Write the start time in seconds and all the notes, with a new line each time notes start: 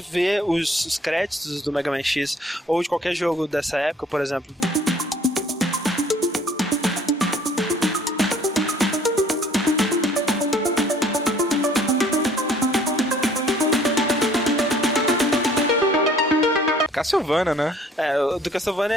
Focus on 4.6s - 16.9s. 4.63 G4, snare, closed hi-hat, shaker
4.75 D#4, shaker
4.87 C4, kick, snare, shaker
5.00 C6, shaker
5.12 G5, closed hi-hat, shaker
5.24 C4, shaker
5.36 G4, kick, shaker
5.49 D#4, shaker
5.61 C4, snare, closed hi-hat, shaker
5.74 C6, shaker
5.86 A5, kick, snare, shaker
5.98 D4, shaker
6.10 A4, closed hi-hat
6.23 F4, shaker
6.35 D4, kick, shaker
6.47 D6, shaker
6.59 A5, snare, closed hi-hat
6.72 D4, shaker
6.84 A4, kick, snare, shaker
6.96 F4, shaker
7.08 D4, closed hi-hat
7.21 D6, snare, shaker
7.33 A5, kick, shaker
7.46 D4, shaker
7.58 A4, snare, closed hi-hat, shaker
7.70 F4, shaker
7.82 D#4, kick, snare, shaker
7.95 D#6, shaker
8.07 A#5, closed hi-hat
8.19 D#4, snare, shaker
8.31 A#4, kick, shaker
8.44 G4, shaker
8.56 D#4, snare, closed hi-hat, shaker
8.69 D#6, shaker
8.81 A#5, kick, snare, shaker
8.93 D#4, shaker
9.05 A#4, closed hi-hat, shaker
9.18 G4, shaker
9.30 D#4, kick, shaker
9.42 D#6, shaker
9.54 A#5, snare, closed hi-hat, shaker
9.67 D#4, shaker
9.79 A4, kick, snare, shaker
9.92 F4, shaker
10.04 D4, snare, closed hi-hat
10.16 D5, shaker
10.28 A5, kick, snare, shaker
10.41 D4, shaker
10.53 A4, snare, closed hi-hat
10.65 F4, shaker
10.77 D4, kick, snare, shaker
10.90 D5, shaker
11.02 A5, snare, closed hi-hat
11.14 D4, shaker
11.27 A4, kick, snare, shaker
11.39 F4, shaker
11.51 D4, snare, closed hi-hat, shaker
11.64 D5, shaker
11.76 G5, kick, snare, shaker
11.88 C4, shaker
12.00 G4, snare, closed hi-hat
12.13 D#4, shaker
12.25 C4, kick, snare, shaker
12.37 C5, shaker
12.49 G5, snare, closed hi-hat, shaker
12.62 C4, shaker
12.74 G4, kick, snare, shaker
12.87 D#4, shaker
12.99 C4, snare, closed hi-hat, shaker
13.11 C5, shaker
13.23 G5, kick, snare, shaker
13.36 C4, shaker
13.48 G4, snare, closed hi-hat, shaker
13.60 D#4, shaker
13.73 D4, kick, snare, shaker
13.85 D5, snare, shaker
13.97 A5, snare, closed hi-hat
14.10 D4, snare, shaker
14.22 A4, kick, snare, shaker
14.34 F4, snare, shaker
14.46 D4, snare, closed hi-hat
14.59 D5, snare, shaker
14.71 A5, kick, snare, shaker
14.83 D4, snare, shaker
14.95 A4, snare, closed hi-hat
15.08 F4, snare, shaker
15.20 D4, kick, snare, shaker
15.32 D5, snare, shaker
15.45 A5, snare, closed hi-hat, shaker
15.57 D4, snare, shaker
15.69 A#4
15.82 G4
15.94 D#4
16.06 D#5
16.18 A#5
16.31 D#4
16.43 A#4
16.56 G4
16.68 D#4
16.80 D#5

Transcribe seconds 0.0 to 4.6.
vê os, os créditos do Mega Man X ou de qualquer jogo dessa época, por exemplo,